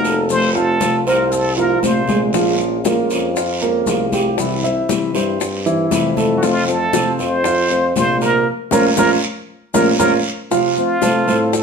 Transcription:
Already playing: tuba F1, nylon-string guitar D#3 A#3 D#4 F#4, muted trumpet A#4
0.04 grand piano A4, short guiro, maracas
0.29 nylon-string guitar C3 F3 A3 C4 F4, muted trumpet C5, high conga, long guiro, maracas
0.55 nylon-string guitar A3 C4 F4, grand piano F4 F5, muted trumpet A4, high conga, maracas
0.80 nylon-string guitar C3 F3 A3 C4 F4, high conga, short guiro, maracas
1.05 tuba C2, nylon-string guitar A3 C4 F4, grand piano C4 C5, muted trumpet A#4, high conga, short guiro, maracas
1.28 muted trumpet A4 A#4, high conga, long guiro, maracas
1.33 muted nylon-string guitar stroke
1.57 grand piano F3 F4, nylon-string guitar A3 C4 F4, muted trumpet A#4, high conga, maracas
1.82 tuba A#1, nylon-string guitar C3 F3 A3 C4 F4, muted trumpet C5, high conga, short guiro, maracas
2.08 grand piano G#3 G#4, high conga, short guiro, maracas
2.33 nylon-string guitar F3 G#3 C#4 F4, grand piano F3 F4, high bongo, high conga, long guiro, maracas
2.58 nylon-string guitar G#3 C#4 F4, high conga, maracas
2.84 nylon-string guitar F3 G#3 C#4 F4, grand piano A#3 A#4, high bongo, high conga, short guiro, maracas
3.09 tuba F2, nylon-string guitar G#3 C#4 F4, high bongo, high conga, short guiro, maracas
3.36 grand piano F4 F5, muted nylon-string guitar stroke, high bongo, high conga, long guiro, maracas
3.62 nylon-string guitar G#3 C#4 F4, grand piano A#3 A#4, high bongo, high conga, maracas
3.86 tuba C2, nylon-string guitar F3 G#3 C#4 F4, high bongo, low bongo, high conga, short guiro, maracas
4.12 grand piano G4, high bongo, high conga, short guiro, maracas
4.38 nylon-string guitar C3 E3 G3 C4 E4, high bongo, high conga, long guiro, maracas
4.63 nylon-string guitar G3 C4 E4, grand piano E4 E5, high conga, maracas
4.88 nylon-string guitar C3 E3 G3 C4 E4, high bongo, high conga, short guiro, maracas
5.14 tuba G2, nylon-string guitar G3 C4 E4, grand piano C4 C5, high bongo, high conga, short guiro, maracas
5.40 muted nylon-string guitar stroke, high bongo, high conga, long guiro, maracas
5.66 grand piano E3 E4, nylon-string guitar G3 C4 E4, high bongo, high conga, maracas
5.90 tuba F2, nylon-string guitar C3 E3 G3 C4 E4, high bongo, low bongo, high conga, short guiro, maracas
6.17 grand piano A3 A4, high bongo, high conga, short guiro, maracas
6.37 muted trumpet F#4
6.42 nylon-string guitar C3 F3 A3 C4 F4, grand piano F3 F4, muted trumpet F4, high bongo, high conga, long guiro, maracas
6.67 nylon-string guitar A3 C4 F4, muted trumpet A4, high conga, maracas
6.93 nylon-string guitar C3 F3 A3 C4 F4, grand piano C4 C5, high bongo, high conga, short guiro, maracas
7.18 tuba F2, nylon-string guitar A3 C4 F4, muted trumpet C5, high bongo, high conga, short guiro, maracas
7.44 grand piano F4 F5, muted nylon-string guitar stroke, high bongo, high conga, long guiro, maracas
7.70 nylon-string guitar A3 C4 F4, grand piano C4 C5, high bongo, high conga, maracas
7.96 tuba A#1, nylon-string guitar C3 F3 A3 C4 F4, muted trumpet C5, high bongo, low bongo, high conga, short guiro, maracas
8.21 grand piano A#3 A#4, muted trumpet A#4, high bongo, short guiro, maracas
8.71 tuba A#1, nylon-string guitar F3 A#3 C#4, grand piano C#4 F4 A#4, muted trumpet A#4, low bongo, high conga, long guiro, maracas
8.97 tuba A#1, nylon-string guitar F3 A#3 C#4, grand piano C#4 F4 A#4, muted trumpet A#4, low bongo, high conga, long guiro, maracas
9.74 tuba A#1, nylon-string guitar F3 A#3 C#4, grand piano C#4 F4 A#4, muted trumpet A#4, low bongo, high conga, long guiro, maracas
9.99 tuba A#1, nylon-string guitar F3 A#3 C#4, grand piano C#4 F4 A#4, muted trumpet A#4, low bongo, high conga, long guiro, maracas
10.50 nylon-string guitar C3 F3 A3 C4 F4, grand piano F3 F4 F5, high bongo, high conga, long guiro, maracas
10.77 nylon-string guitar A3 C4 F4, muted trumpet F4, high conga, maracas
11.02 nylon-string guitar C3 F3 A3 C4 F4, grand piano A3 A4 C5, high bongo, high conga, short guiro, maracas
11.27 tuba A2, grand piano A3 A4 C5, nylon-string guitar A3 C4, high bongo, high conga, short guiro, maracas
11.53 muted trumpet A4, muted nylon-string guitar stroke, high bongo, high conga, long guiro, maracas

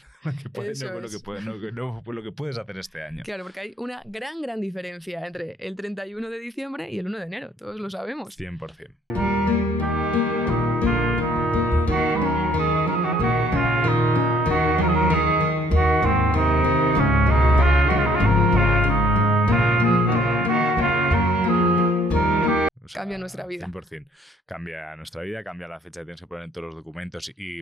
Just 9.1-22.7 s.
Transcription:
9.15 upright bass D#2, nylon-string guitar G3, cello G3, cor anglais A#4
9.47 nylon-string guitar A#3
9.80 nylon-string guitar D#3, cello D#3, cor anglais G4
10.13 nylon-string guitar A#3
10.47 upright bass A#1, cello A#2, nylon-string guitar D#3, cor anglais D#4
10.82 upright bass A#1, cello D3, nylon-string guitar A#3
10.86 cor anglais F4
11.18 cello A#2, nylon-string guitar D#3, cor anglais D#4
11.36 upright bass G2
11.53 upright bass F2, nylon-string guitar A#3
11.71 upright bass D#2
11.87 upright bass D#2, nylon-string guitar D#3, cello D#3, cor anglais F#4
12.14 cello G#3, cor anglais B4
12.21 cello F#3, nylon-string guitar C#4, cor anglais A#4
12.54 nylon-string guitar D#3, cello D#3
12.59 cor anglais G#4
12.85 cello F#3, nylon-string guitar C#4, cor anglais A#4
12.92 cello F3, cor anglais G#4
13.04 cello D#3, cor anglais F#4
13.12 cello F3, cor anglais G#4
13.19 upright bass A#1, cello D#3, nylon-string guitar A#3, cor anglais F#4
13.46 cello D#3, cor anglais F#4
13.52 upright bass A#1, cello C#3, nylon-string guitar C#4, cor anglais F4
13.84 cello A#2, nylon-string guitar D#3
13.88 cor anglais D#4
14.15 nylon-string guitar C#4
14.46 upright bass D#2, nylon-string guitar D#3, cello D#3
14.50 cor anglais F#4
14.78 nylon-string guitar D#3, cello F#3, cor anglais A#4
14.84 cello F3, cor anglais G#4
14.92 cello F#3, cor anglais A#4
15.10 cello D#3, nylon-string guitar D#3, cor anglais G#4
15.41 nylon-string guitar D#3
15.71 upright bass D#2, nylon-string guitar D#3, cello D#3
15.76 cor anglais F#4
16.02 upright bass D#2, cello G#2, nylon-string guitar D#3, cor anglais C4
16.34 cello C3, nylon-string guitar D#3, cor anglais D#4
16.64 nylon-string guitar D#3
16.95 upright bass C#2, cello G#2, nylon-string guitar C#3
16.99 cor anglais C#4
17.26 cello B2, nylon-string guitar G#3
17.31 cor anglais D#4
17.58 nylon-string guitar C#3, cello C#3
17.62 cor anglais F4
17.87 cello D#3, nylon-string guitar G#3, cor anglais F#4
17.95 cello C#3, cor anglais F4
18.05 cello B2, cor anglais D#4
18.14 cello C#3, cor anglais F4
18.20 upright bass G#1, nylon-string guitar C#3
18.25 cello F3, cor anglais A#4
18.52 upright bass G#1, cello C#3, nylon-string guitar G#3
18.57 cor anglais F4
18.84 nylon-string guitar C#3
18.88 cello G#2, cor anglais D#4
19.16 nylon-string guitar G#3
19.48 upright bass A#1, cello C#3, nylon-string guitar A#3
19.52 cor anglais F4
19.80 cello F3, nylon-string guitar A#3
19.84 cor anglais G#4
20.06 cello D#3, cor anglais F#4
20.12 cello C#3, nylon-string guitar A#3, cor anglais F4
20.45 cello D#3, nylon-string guitar A#3, cor anglais F#4
20.77 upright bass F2, cello C#3, nylon-string guitar A#3
20.82 cor anglais F4
21.10 upright bass F2, cello F#3, nylon-string guitar A#3, cor anglais A#4
21.44 cello F3, nylon-string guitar A#3
21.49 cor anglais G#4
21.78 nylon-string guitar A#3
22.10 upright bass D#2, nylon-string guitar D#3, cello G3
22.15 cor anglais A#4
22.43 cello D#3, nylon-string guitar A#3
22.48 cor anglais G4

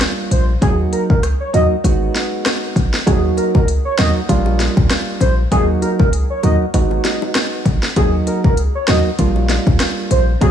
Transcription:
Already playing: synth stab G3 A#3 D4 F4
0.01 cross-stick, snare, closed hi-hat
0.31 808-style bass A#1, soft synth lead C5, closed hi-hat
0.61 808-style bass D#2, synth stab F#3 A#3 D#4 F#4, soft synth lead G#4, kick, closed hi-hat
0.93 soft synth lead A#4, closed hi-hat
1.10 808-style bass C#2, soft synth lead A#4, kick
1.23 cross-stick, closed hi-hat
1.40 soft synth lead C#5
1.53 808-style bass D#2, synth stab F#3 A#3 D#4 F#4, soft synth lead D#5, closed hi-hat
1.84 808-style bass G#1, synth stab G#3 B3 D#4 F#4, kick, closed hi-hat
2.15 snare, closed hi-hat
2.46 cross-stick, snare, closed hi-hat
2.76 808-style bass A#1, kick, closed hi-hat
2.94 snare
3.06 808-style bass D#2, synth stab F#3 A#3 D#4 F#4, soft synth lead G#4, kick, closed hi-hat, high bongo
3.37 soft synth lead A#4, closed hi-hat, high bongo
3.55 808-style bass C#2, soft synth lead A#4, kick, high bongo
3.68 closed hi-hat
3.85 soft synth lead C#5
3.98 808-style bass D#2, synth stab F#3 A#3 D#4 F#4, soft synth lead D#5, cross-stick, snare, closed hi-hat, low bongo
4.29 808-style bass A#1, synth stab G3 A#3 D4 F4, kick, closed hi-hat, high bongo
4.46 high bongo
4.60 snare, closed hi-hat, high bongo
4.77 808-style bass D2, kick, high bongo
4.90 cross-stick, snare, closed hi-hat
5.21 808-style bass A#1, soft synth lead C5, closed hi-hat, low bongo
5.51 808-style bass D#2, synth stab F#3 A#3 D#4 F#4, soft synth lead G#4, kick, closed hi-hat, high bongo
5.82 soft synth lead A#4, closed hi-hat, high bongo
5.99 808-style bass C#2, soft synth lead A#4, kick, high bongo
6.13 closed hi-hat
6.30 soft synth lead C#5
6.43 808-style bass D#2, synth stab F#3 A#3 D#4 F#4, soft synth lead D#5, closed hi-hat, low bongo
6.74 808-style bass G#1, synth stab G#3 B3 D#4 F#4, kick, closed hi-hat, high bongo
6.91 high bongo
7.05 snare, closed hi-hat, high bongo
7.22 high bongo
7.35 cross-stick, snare, closed hi-hat
7.65 808-style bass A#1, kick, closed hi-hat, low bongo
7.83 snare
7.96 808-style bass D#2, synth stab F#3 A#3 D#4 F#4, soft synth lead G#4, kick, closed hi-hat, high bongo
8.27 soft synth lead A#4, closed hi-hat, high bongo
8.44 808-style bass C#2, soft synth lead A#4, kick, high bongo
8.57 closed hi-hat
8.75 soft synth lead C#5
8.88 808-style bass D#2, synth stab F#3 A#3 D#4 F#4, soft synth lead D#5, cross-stick, snare, closed hi-hat, low bongo
9.19 808-style bass A#1, synth stab G3 A#3 D4 F4, kick, closed hi-hat, high bongo
9.36 high bongo
9.49 snare, closed hi-hat, high bongo
9.67 808-style bass D2, kick, high bongo
9.80 cross-stick, snare, closed hi-hat
10.11 808-style bass A#1, soft synth lead C5, closed hi-hat, low bongo
10.41 808-style bass D#2, synth stab F#3 A#3 D#4 F#4, soft synth lead G#4, kick, closed hi-hat, high bongo

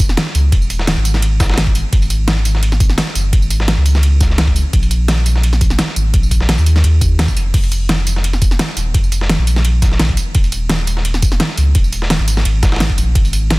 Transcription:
Already playing: sub bass D#1
0.09 snare
0.17 snare, closed hi-hat, ride bell
0.27 snare
0.35 sub bass C#2, closed hi-hat, ride bell, tambourine
0.52 sub bass D#1, kick, closed hi-hat, ride bell
0.62 tambourine
0.70 closed hi-hat, ride bell, tambourine
0.79 snare
0.87 snare, closed hi-hat, ride bell
0.97 sub bass G#1
1.05 closed hi-hat, ride bell, tambourine
1.14 snare
1.22 closed hi-hat, ride bell
1.40 kick, snare, closed hi-hat, open hi-hat, ride bell, tambourine
1.50 snare, open hi-hat
1.54 snare, open hi-hat
1.58 snare, closed hi-hat, ride bell
1.67 kick, closed hi-hat
1.75 closed hi-hat, ride bell, tambourine
1.93 sub bass G#1, kick, closed hi-hat, ride bell
2.02 closed hi-hat, tambourine
2.10 closed hi-hat, ride bell, tambourine
2.28 snare, closed hi-hat, open hi-hat, ride bell
2.45 closed hi-hat, ride bell, tambourine
2.55 snare
2.63 closed hi-hat, ride bell
2.72 snare
2.80 kick, closed hi-hat, ride bell, tambourine
2.90 snare
2.98 snare, closed hi-hat, ride bell
3.07 snare
3.15 sub bass F#1, closed hi-hat, ride bell, tambourine
3.33 sub bass G#1, kick, closed hi-hat, ride bell
3.42 tambourine
3.50 closed hi-hat, ride bell, tambourine
3.60 snare
3.68 snare, closed hi-hat, ride bell
3.77 sub bass C#2
3.86 closed hi-hat, ride bell, tambourine
3.95 snare
4.03 closed hi-hat, ride bell
4.21 kick, snare, closed hi-hat, ride bell, tambourine
4.30 snare
4.38 snare, closed hi-hat, ride bell
4.47 kick, closed hi-hat
4.56 closed hi-hat, ride bell, tambourine
4.73 sub bass A#1, kick, closed hi-hat, ride bell
4.83 closed hi-hat, tambourine
4.91 closed hi-hat, ride bell, tambourine
5.08 snare, closed hi-hat, open hi-hat, ride bell
5.26 closed hi-hat, ride bell, tambourine
5.36 snare
5.43 closed hi-hat, ride bell
5.53 snare
5.61 kick, closed hi-hat, ride bell, tambourine
5.70 snare
5.79 snare, closed hi-hat, ride bell
5.88 snare
5.96 sub bass G#1, closed hi-hat, ride bell, tambourine
6.14 sub bass A#1, kick, closed hi-hat, ride bell
6.23 tambourine
6.31 kick, closed hi-hat, ride bell, tambourine
6.41 snare
6.49 snare, closed hi-hat, ride bell
6.58 sub bass D#2, tambourine
6.66 closed hi-hat, ride bell, tambourine
6.76 snare
6.84 sub bass D#2, closed hi-hat, ride bell
7.01 kick, closed hi-hat, ride bell, tambourine
7.19 snare, closed hi-hat, open hi-hat, ride bell
7.28 kick, tambourine
7.36 sub bass F1, closed hi-hat, ride bell, tambourine
7.54 sub bass F1, kick, closed hi-hat, crash, ride bell
7.63 closed hi-hat, tambourine
7.72 closed hi-hat, ride bell, tambourine
7.89 snare, closed hi-hat, open hi-hat, ride bell
8.07 closed hi-hat, ride bell, tambourine
8.16 snare
8.24 closed hi-hat, ride bell
8.33 snare
8.42 kick, closed hi-hat, ride bell, tambourine
8.51 snare
8.59 snare, closed hi-hat, ride bell
8.69 snare
8.77 sub bass D#1, closed hi-hat, ride bell, tambourine
8.94 sub bass F1, kick, closed hi-hat, ride bell
9.04 tambourine
9.12 closed hi-hat, ride bell, tambourine
9.21 snare
9.29 snare, closed hi-hat, ride bell
9.39 sub bass A#1
9.47 closed hi-hat, ride bell, tambourine
9.56 snare
9.65 closed hi-hat, ride bell
9.82 kick, snare, closed hi-hat, ride bell, tambourine
9.92 snare
9.99 snare, closed hi-hat, ride bell
10.09 kick, closed hi-hat
10.17 closed hi-hat, ride bell, tambourine
10.35 sub bass D#1, kick, closed hi-hat, ride bell
10.44 closed hi-hat, tambourine
10.52 closed hi-hat, ride bell, tambourine
10.70 snare, closed hi-hat, open hi-hat, ride bell
10.87 closed hi-hat, ride bell, tambourine
10.97 snare
11.05 closed hi-hat, ride bell
11.14 snare
11.22 kick, closed hi-hat, ride bell, tambourine
11.32 snare
11.40 snare, closed hi-hat, ride bell
11.49 snare
11.57 sub bass C#2, closed hi-hat, ride bell, tambourine
11.75 sub bass D#1, kick, closed hi-hat, ride bell
11.84 tambourine
11.93 closed hi-hat, ride bell, tambourine
12.02 snare
12.10 snare, closed hi-hat, ride bell
12.20 sub bass G#1
12.28 closed hi-hat, ride bell, tambourine
12.37 snare
12.45 sub bass G#1, closed hi-hat, ride bell
12.63 kick, snare, closed hi-hat, open hi-hat, ride bell, tambourine
12.72 snare, open hi-hat
12.76 snare, open hi-hat
12.80 snare, closed hi-hat, ride bell
12.90 kick, closed hi-hat
12.98 sub bass A#1, closed hi-hat, ride bell, tambourine
13.15 sub bass G#1, kick, closed hi-hat, ride bell
13.25 closed hi-hat, tambourine
13.33 closed hi-hat, ride bell, tambourine
13.50 snare, closed hi-hat, open hi-hat, ride bell

